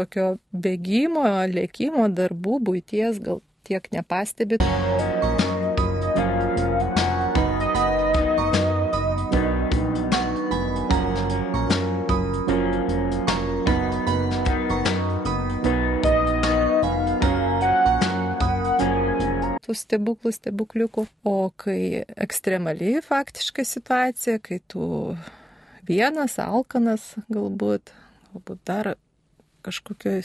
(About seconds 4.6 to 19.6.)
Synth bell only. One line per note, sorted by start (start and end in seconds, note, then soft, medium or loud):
4.60 4.97 F#5 medium
4.60 4.96 A#5 medium
5.22 5.60 A#5 medium
5.22 5.60 C#6 medium
5.77 6.00 B5 medium
5.77 6.00 D#6 medium
6.96 7.19 A#5 medium
6.96 7.19 C#6 medium
7.36 7.58 F#5 medium
7.36 7.58 B5 medium
7.75 8.13 F#5 medium
7.75 8.12 B5 medium
8.38 8.76 A#5 medium
8.38 8.75 C#6 medium
8.93 9.16 B5 medium
8.93 9.16 D#6 medium
10.12 10.35 F#5 medium
10.12 10.35 C#6 medium
10.51 10.74 G#5 medium
10.51 10.74 B5 medium
10.90 11.28 F#5 medium
10.90 11.28 A#5 medium
11.54 11.92 A#5 soft
11.54 11.91 C#6 medium
12.09 12.32 B5 medium
12.09 12.32 D#6 medium
13.27 13.50 A#5 medium
13.27 13.50 C#6 medium
13.67 13.90 F#5 medium
13.67 13.90 B5 medium
14.07 14.44 F#5 medium
14.07 14.44 B5 medium
14.70 15.08 A#5 medium
14.70 15.07 C#6 medium
15.26 15.48 B5 medium
15.26 15.48 D#6 medium
16.44 16.66 F#5 medium
16.44 16.66 C#6 medium
16.83 17.06 G#5 medium
16.83 17.05 B5 medium
17.22 17.60 F#4 medium
17.22 17.60 A#5 medium
17.86 18.23 A#5 medium
17.86 18.23 C#6 medium
18.41 18.64 B5 medium
18.41 18.64 D#6 medium